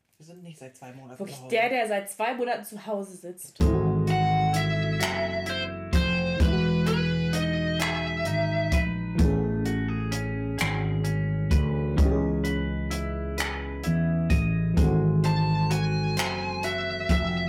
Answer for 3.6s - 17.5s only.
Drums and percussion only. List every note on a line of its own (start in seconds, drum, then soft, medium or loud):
3.61 kick loud
3.61 closed hi-hat medium
4.07 closed hi-hat soft
4.54 closed hi-hat medium
5.01 finger snap loud
5.01 closed hi-hat medium
5.46 closed hi-hat soft
5.93 kick medium
5.93 closed hi-hat medium
6.40 kick loud
6.40 closed hi-hat medium
6.86 closed hi-hat soft
7.33 closed hi-hat medium
7.80 finger snap loud
7.80 closed hi-hat medium
8.25 closed hi-hat soft
8.72 kick medium
8.72 closed hi-hat medium
9.19 kick loud
9.19 closed hi-hat medium
9.65 closed hi-hat soft
10.12 closed hi-hat medium
10.59 finger snap medium
10.59 closed hi-hat medium
11.05 closed hi-hat soft
11.51 kick medium
11.51 closed hi-hat medium
11.98 kick loud
11.98 closed hi-hat medium
12.45 closed hi-hat soft
12.91 closed hi-hat medium
13.38 finger snap medium
13.38 closed hi-hat medium
13.84 closed hi-hat soft
14.30 kick medium
14.30 closed hi-hat medium
14.77 kick loud
14.77 closed hi-hat medium
15.24 closed hi-hat soft
15.71 closed hi-hat medium
16.17 finger snap loud
16.17 closed hi-hat medium
16.63 closed hi-hat soft
17.09 kick medium
17.09 closed hi-hat medium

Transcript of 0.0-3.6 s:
Wir sind nicht seit zwei Monaten Wirklich zu Hause. der, der seit zwei Monaten zu Hause sitzt